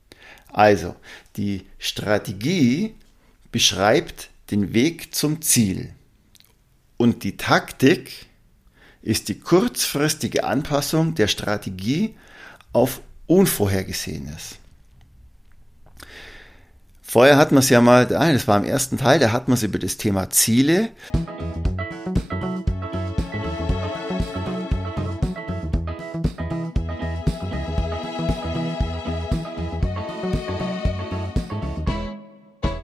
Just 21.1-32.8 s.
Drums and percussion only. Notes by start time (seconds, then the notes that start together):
21.14 kick, snare, closed hi-hat, tambourine, high conga
21.40 open hi-hat, high conga
21.54 closed hi-hat
21.65 kick, closed hi-hat, muted conga
21.91 open hi-hat, muted conga
22.06 closed hi-hat
22.15 kick, snare, closed hi-hat, tambourine, high conga
22.41 open hi-hat, low conga
22.56 closed hi-hat
22.67 kick, closed hi-hat
22.93 open hi-hat, muted conga
23.07 closed hi-hat
23.18 kick, snare, closed hi-hat, tambourine, high conga
23.44 open hi-hat, high conga
23.58 closed hi-hat
23.69 kick, closed hi-hat, muted conga
23.95 open hi-hat, muted conga
24.09 closed hi-hat
24.20 kick, snare, closed hi-hat, tambourine, high conga
24.46 open hi-hat, low conga
24.60 closed hi-hat
24.71 kick, closed hi-hat
24.97 open hi-hat, low conga
25.11 closed hi-hat
25.23 kick, snare, closed hi-hat, tambourine, high conga
25.48 open hi-hat, high conga
25.62 closed hi-hat
25.73 kick, closed hi-hat, muted conga
25.99 open hi-hat, muted conga
26.14 closed hi-hat
26.24 kick, snare, closed hi-hat, tambourine, high conga
26.50 open hi-hat, low conga
26.65 closed hi-hat
26.76 kick, closed hi-hat
27.02 open hi-hat
27.16 closed hi-hat
27.26 kick, snare, closed hi-hat, tambourine, high conga
27.53 open hi-hat, high conga
27.66 closed hi-hat
27.78 kick, closed hi-hat, muted conga
28.03 open hi-hat, muted conga
28.18 closed hi-hat
28.29 kick, snare, closed hi-hat, tambourine, high conga
28.55 open hi-hat, low conga
28.69 closed hi-hat
28.80 kick, closed hi-hat
29.07 open hi-hat
29.20 closed hi-hat
29.32 kick, snare, closed hi-hat, tambourine, high conga
29.58 open hi-hat, high conga
29.71 closed hi-hat
29.83 kick, closed hi-hat, muted conga
30.09 open hi-hat, muted conga
30.23 closed hi-hat
30.33 kick, snare, closed hi-hat, tambourine, high conga
30.59 open hi-hat, low conga
30.74 closed hi-hat
30.85 kick, closed hi-hat
31.11 open hi-hat, muted conga
31.25 closed hi-hat
31.36 kick, snare, closed hi-hat, tambourine, high conga
31.62 open hi-hat, high conga
31.76 closed hi-hat
31.87 kick, snare, crash
32.64 kick, snare